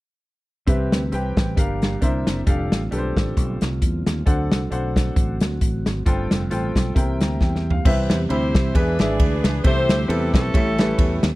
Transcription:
0.67 fingered electric bass C2, grand piano C3 C4 G4 B4 E5, tonewheel organ E3 G3 C4 G4 B4, kick, closed hi-hat
0.92 fingered electric bass D2, snare, closed hi-hat
1.12 fingered electric bass C2, grand piano C4 G4 B4 G5, closed hi-hat
1.37 fingered electric bass A1, kick, snare, closed hi-hat
1.56 fingered electric bass G1, grand piano G2 D4 G4 A#4 F5, tonewheel organ F3 A#3 D4, kick, closed hi-hat
1.82 snare, closed hi-hat
2.01 fingered electric bass C2, grand piano C3 D4 A#4 C5 E5, tonewheel organ D3 C4 E4, kick, closed hi-hat
2.27 fingered electric bass F#1, snare, closed hi-hat
2.46 fingered electric bass F1, tonewheel organ G3 A3 F4, grand piano D4 G4 A4 F5, kick, closed hi-hat
2.72 fingered electric bass A1, snare, closed hi-hat
2.91 fingered electric bass B1, grand piano D4 G4 A4 B4, closed hi-hat
2.98 grand piano C5
3.16 fingered electric bass A1, kick, snare, closed hi-hat
3.37 fingered electric bass B1, kick, closed hi-hat
3.61 fingered electric bass C2, snare, closed hi-hat
3.82 fingered electric bass E2, kick, closed hi-hat
4.07 fingered electric bass D#2, snare, closed hi-hat
4.26 fingered electric bass D2, grand piano D3 D4 A4 C5 F#5, tonewheel organ F#3 C4 F#4, kick, closed hi-hat
4.52 fingered electric bass C2, snare, closed hi-hat
4.71 fingered electric bass B1, grand piano D4 A4 C5 F#5, closed hi-hat
4.96 kick, snare, closed hi-hat
5.16 fingered electric bass A1, kick, closed hi-hat
5.41 fingered electric bass D2, snare, closed hi-hat
5.61 fingered electric bass A1, kick, closed hi-hat
5.86 fingered electric bass G#1, snare, closed hi-hat
6.06 fingered electric bass G1, grand piano G2 F4 A4 C5 G5, tonewheel organ G3 C4 F4, kick, closed hi-hat
6.31 fingered electric bass F1, snare, closed hi-hat
6.51 fingered electric bass A1, grand piano F4 A4 C5 G5, closed hi-hat
6.75 fingered electric bass B1, kick, snare, closed hi-hat
6.95 fingered electric bass C2, grand piano C3 E4 A#4 C5 G5, tonewheel organ E3 A#3 G4, kick, closed hi-hat
7.21 fingered electric bass D2, grand piano A#5, snare, closed hi-hat
7.41 fingered electric bass E2, grand piano G5, kick, snare
7.56 snare
7.70 grand piano F5, floor tom
7.85 fingered electric bass C2, grand piano C3 C4 E4 G4 B4 E5, tonewheel organ E3 G3 C4 G4, kick, crash
8.10 fingered electric bass E2, snare, ride bell
8.29 fingered electric bass D2, grand piano C4 E4 G4 E5 B5, saxophone section E4 G4 C5, ride bell
8.55 fingered electric bass C2, kick, snare, ride bell
8.74 fingered electric bass E2, grand piano E3 D4 E4 G#4 B4 E5, tonewheel organ G#3 D4 G#4, saxophone section D4 G#4 B4, kick, ride bell
8.98 fingered electric bass G#1, grand piano D4 E4 G#4 B4 E5, saxophone section G#4 B4 D5, snare, ride bell
9.20 fingered electric bass D2, kick, ride bell
9.44 fingered electric bass C#2, snare, ride bell
9.64 fingered electric bass C2, grand piano C3 C4 E4 G4 A4 E5, tonewheel organ G3 A3 C4 G4, saxophone section E4 G4 C5, kick, ride bell
9.89 fingered electric bass D2, snare, ride bell
10.08 fingered electric bass E2, grand piano C4 E4 G4 A4 B4, saxophone section A4, ride bell
10.34 fingered electric bass B1, saxophone section C#4 E4 A4, kick, snare, ride bell
10.53 fingered electric bass A1, grand piano A2 C#4 E4 G4 A4 E5, tonewheel organ A3 C#4, kick, ride bell
10.78 grand piano C#4 E4 G4 A4 B4, snare, ride bell
10.99 fingered electric bass E2, kick, ride bell
11.23 fingered electric bass D#2, snare, ride bell

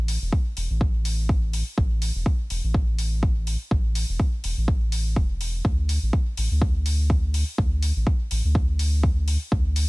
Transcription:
Already playing: sub bass A1
0.08 open hi-hat
0.22 sub bass E1
0.32 kick
0.57 sub bass E1, open hi-hat
0.70 sub bass A1
0.81 kick
1.05 open hi-hat
1.29 kick
1.53 open hi-hat
1.78 sub bass A1, kick
2.02 open hi-hat
2.15 sub bass E1
2.26 kick
2.50 sub bass E1, open hi-hat
2.64 sub bass A1
2.74 kick
2.99 open hi-hat
3.23 kick
3.47 open hi-hat
3.71 sub bass A1, kick
3.95 open hi-hat
4.09 sub bass E1
4.20 kick
4.44 sub bass E1, open hi-hat
4.57 sub bass A1
4.68 kick
4.92 open hi-hat
5.16 sub bass E1, kick
5.41 open hi-hat
5.65 sub bass D2, kick
5.89 open hi-hat
6.02 sub bass A1
6.13 kick
6.37 sub bass A1, open hi-hat
6.51 sub bass D2
6.62 kick
6.86 open hi-hat
7.10 kick
7.34 open hi-hat
7.58 sub bass D2, kick
7.83 open hi-hat
7.96 sub bass A1
8.07 kick
8.31 sub bass A1, open hi-hat
8.44 sub bass D2
8.55 kick
8.79 open hi-hat
9.03 kick
9.28 open hi-hat
9.52 sub bass D2, kick
9.76 open hi-hat

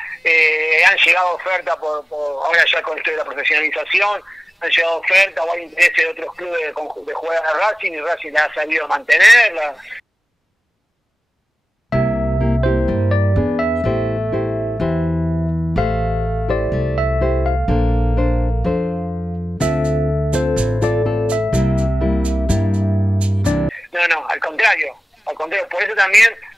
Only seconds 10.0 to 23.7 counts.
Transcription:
11.92 upright bass C2, nylon-string guitar C3 A#3 E4 G4, tine electric piano E5
12.41 nylon-string guitar A#3 E4 G4
12.63 nylon-string guitar A#3 E4 G4, tine electric piano C5
12.88 upright bass G2, nylon-string guitar G3
13.11 tine electric piano D5
13.36 upright bass E2, nylon-string guitar B3 D4 G#4
13.59 tine electric piano E5
13.84 upright bass A1, nylon-string guitar A3 E4 G4 C5
14.32 nylon-string guitar E4 G4 C5
14.80 upright bass E2, nylon-string guitar E3 E4 G4 C5
15.76 upright bass A1, nylon-string guitar A3 G4 C5, tine electric piano F5
16.48 nylon-string guitar E4 G4 C5, tine electric piano D5
16.72 upright bass C2, nylon-string guitar A3
16.98 tine electric piano E5
17.21 nylon-string guitar E4 G4 C5
17.46 tine electric piano F5
17.68 upright bass A#1, nylon-string guitar A#3 D4 A4 C5
18.17 nylon-string guitar D4 A4 C5
18.64 upright bass F2, nylon-string guitar F3 D4 A4 C5
19.60 upright bass D2, nylon-string guitar D3 C4 F4 A4, tine electric piano E5, shaker
19.85 shaker
20.33 nylon-string guitar C4 F4 A4, tine electric piano C5, shaker
20.56 upright bass A1, nylon-string guitar A2, shaker
20.81 nylon-string guitar C4 F4 A4, tine electric piano D5, shaker
21.05 nylon-string guitar C4 F4 A4
21.30 tine electric piano E5, shaker
21.53 upright bass C2, nylon-string guitar C3 G3 A#3 E4, shaker
21.78 shaker
22.01 nylon-string guitar G3 A#3 E4
22.25 shaker
22.49 nylon-string guitar G2 G3 A#3 E4, upright bass G2, shaker
22.74 shaker
23.21 shaker
23.44 upright bass C2, nylon-string guitar C3 E3 A#3 D4, tine electric piano D5, shaker

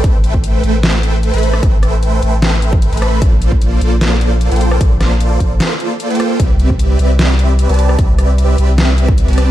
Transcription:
0.04 sub bass A1, supersaw synth A3 A4 C5 E5, kick, closed hi-hat
0.24 closed hi-hat
0.34 kick
0.44 closed hi-hat
0.64 sub bass A1, supersaw synth A3 A4 B4 C5 E5 G5, closed hi-hat
0.83 snare, closed hi-hat
1.03 closed hi-hat
1.23 closed hi-hat
1.34 sub bass A1, supersaw synth A3 A4 B4 C5 E5 B5, closed hi-hat
1.38 closed hi-hat
1.43 closed hi-hat
1.53 cross-stick
1.63 sub bass A1, kick, closed hi-hat
1.83 cross-stick, closed hi-hat
2.03 closed hi-hat
2.22 sub bass A1, supersaw synth A3 A4 B4 C5 E5 G5, closed hi-hat
2.42 snare, closed hi-hat
2.62 closed hi-hat
2.73 kick
2.82 closed hi-hat
2.92 sub bass A1, supersaw synth A3 A4 B4 C5 E5 B5, closed hi-hat
2.97 closed hi-hat
3.02 cross-stick, closed hi-hat
3.22 sub bass A#1, supersaw synth A#3 F4 D5, kick, closed hi-hat
3.42 closed hi-hat
3.52 kick
3.62 closed hi-hat
3.81 sub bass A#1, supersaw synth A#3 F4 A4 C5 D5, closed hi-hat
4.01 snare, closed hi-hat
4.21 closed hi-hat
4.41 closed hi-hat
4.51 sub bass A#1, supersaw synth A#3 F4 A4 C5 G5, closed hi-hat
4.56 closed hi-hat
4.61 closed hi-hat
4.71 cross-stick
4.81 sub bass A#1, supersaw synth A#3 A4 C5 D5, kick, closed hi-hat
5.01 cross-stick, snare, closed hi-hat
5.20 closed hi-hat
5.40 sub bass A#1, supersaw synth A#3 F4 A4 C5 D5, kick, closed hi-hat
5.60 snare, closed hi-hat
5.80 closed hi-hat
6.00 closed hi-hat
6.10 supersaw synth A#3 F4 A4 C5 G5, closed hi-hat
6.15 closed hi-hat
6.20 cross-stick, closed hi-hat
6.40 sub bass C2, kick, closed hi-hat
6.60 closed hi-hat
6.70 kick
6.79 closed hi-hat
6.99 sub bass C2, supersaw synth C4 G4 B4 D5 E5, closed hi-hat
7.19 snare, closed hi-hat
7.39 closed hi-hat
7.59 closed hi-hat
7.69 sub bass C2, supersaw synth C4 G4 B4 D5 A5, closed hi-hat
7.74 closed hi-hat
7.79 closed hi-hat
7.89 cross-stick
7.99 sub bass C2, supersaw synth C4 G4 B4 D5 E5, kick, closed hi-hat
8.18 cross-stick, closed hi-hat
8.38 closed hi-hat
8.58 sub bass C2, supersaw synth C4 G4 B4 D5 E5, closed hi-hat
8.78 snare, closed hi-hat
8.98 closed hi-hat
9.08 kick
9.18 closed hi-hat
9.28 sub bass C2, supersaw synth C4 G4 B4 D5 A5, closed hi-hat
9.33 closed hi-hat
9.38 cross-stick, closed hi-hat

